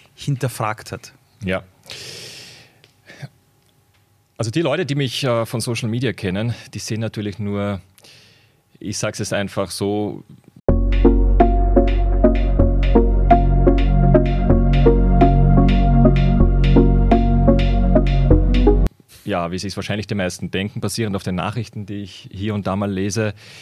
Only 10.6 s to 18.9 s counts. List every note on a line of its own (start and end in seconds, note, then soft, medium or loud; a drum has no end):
10.68 12.57 F#1 medium
10.68 18.26 C#3 medium
10.68 18.26 F#3 medium
10.68 18.26 A#3 medium
10.68 11.02 A#3 medium
10.68 11.02 C#4 medium
10.68 11.02 F4 medium
10.68 11.02 F#4 medium
10.68 11.02 C#5 loud
10.68 18.26 F5 medium
10.92 open hi-hat loud
11.05 11.21 A#3 medium
11.05 11.21 C#4 medium
11.05 11.21 F4 medium
11.05 11.21 F#4 medium
11.05 11.21 A#4 loud
11.40 11.73 A#3 medium
11.40 11.73 C#4 medium
11.40 11.73 F4 medium
11.40 11.73 F#4 medium
11.40 11.73 F5 loud
11.40 open hi-hat medium
11.76 11.92 A#3 medium
11.76 11.92 C#4 medium
11.76 11.92 F4 medium
11.76 11.92 F#4 medium
11.76 11.92 C#5 medium
11.88 open hi-hat loud
12.24 12.40 A#3 medium
12.24 12.40 C#4 medium
12.24 12.40 F4 medium
12.24 12.40 F#4 medium
12.24 12.40 D#5 medium
12.35 open hi-hat medium
12.59 14.47 F#1 medium
12.59 12.92 A#3 medium
12.59 12.92 C#4 medium
12.59 12.92 F4 medium
12.59 12.92 F#4 medium
12.59 12.92 C#5 loud
12.83 open hi-hat loud
12.95 13.11 A#3 medium
12.95 13.11 C#4 medium
12.95 13.11 F4 medium
12.95 13.11 F#4 medium
12.95 13.11 A#4 loud
13.30 13.64 A#3 medium
13.30 13.64 C#4 medium
13.30 13.64 F4 medium
13.30 13.64 F#4 medium
13.30 13.64 F5 loud
13.30 open hi-hat medium
13.66 13.83 A#3 medium
13.66 13.83 C#4 medium
13.66 13.83 F4 medium
13.66 13.83 F#4 medium
13.66 13.83 C#5 medium
13.78 open hi-hat loud
14.14 14.30 A#3 medium
14.14 14.30 C#4 medium
14.14 14.30 F4 medium
14.14 14.30 F#4 medium
14.14 14.30 D#5 loud
14.26 open hi-hat medium
14.49 16.38 F#1 medium
14.49 14.83 A#3 medium
14.49 14.83 C#4 medium
14.49 14.83 F4 medium
14.49 14.83 F#4 medium
14.49 14.83 C#5 loud
14.73 open hi-hat loud
14.86 15.02 A#3 medium
14.86 15.02 C#4 medium
14.86 15.02 F4 medium
14.86 15.02 F#4 medium
14.86 15.02 A#4 loud
15.21 15.54 A#3 medium
15.21 15.54 C#4 medium
15.21 15.54 F4 medium
15.21 15.54 F#4 medium
15.21 15.54 F5 loud
15.21 open hi-hat medium
15.57 15.73 A#3 medium
15.57 15.73 C#4 medium
15.57 15.73 F4 medium
15.57 15.73 F#4 medium
15.57 15.73 C#5 medium
15.69 open hi-hat loud
16.05 16.21 A#3 medium
16.05 16.21 C#4 medium
16.05 16.21 F4 medium
16.05 16.21 F#4 medium
16.05 16.21 D#5 medium
16.16 open hi-hat medium
16.40 18.28 F#1 medium
16.40 16.73 A#3 medium
16.40 16.73 C#4 medium
16.40 16.73 F4 medium
16.40 16.73 F#4 medium
16.40 16.73 C#5 loud
16.64 open hi-hat loud
16.76 16.92 A#3 medium
16.76 16.92 C#4 medium
16.76 16.92 F4 medium
16.76 16.92 F#4 medium
16.76 16.92 A#4 loud
17.11 17.44 A#3 medium
17.11 17.44 C#4 medium
17.11 17.44 F4 medium
17.11 17.44 F#4 medium
17.11 17.44 F5 loud
17.11 open hi-hat medium
17.47 17.64 A#3 medium
17.47 17.64 C#4 medium
17.47 17.64 F4 medium
17.47 17.64 F#4 medium
17.47 17.64 C#5 medium
17.59 open hi-hat loud
17.95 18.11 A#3 medium
17.95 18.11 C#4 medium
17.95 18.11 F4 medium
17.95 18.11 F#4 medium
17.95 18.11 D#5 loud
18.07 open hi-hat medium
18.30 18.87 F#1 medium
18.30 18.87 D#3 medium
18.30 18.87 F#3 medium
18.30 18.87 B3 medium
18.30 18.64 D#4 medium
18.30 18.64 F#4 medium
18.30 18.87 F#4 medium
18.30 18.64 B4 loud
18.54 open hi-hat loud
18.66 18.83 D#4 medium
18.66 18.83 F#4 medium
18.66 18.83 G#4 loud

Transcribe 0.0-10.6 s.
hinterfragt hat. Ja. Also die Leute, die mich äh, von Social Media kennen, die sehen natürlich nur, ich sage es jetzt einfach so,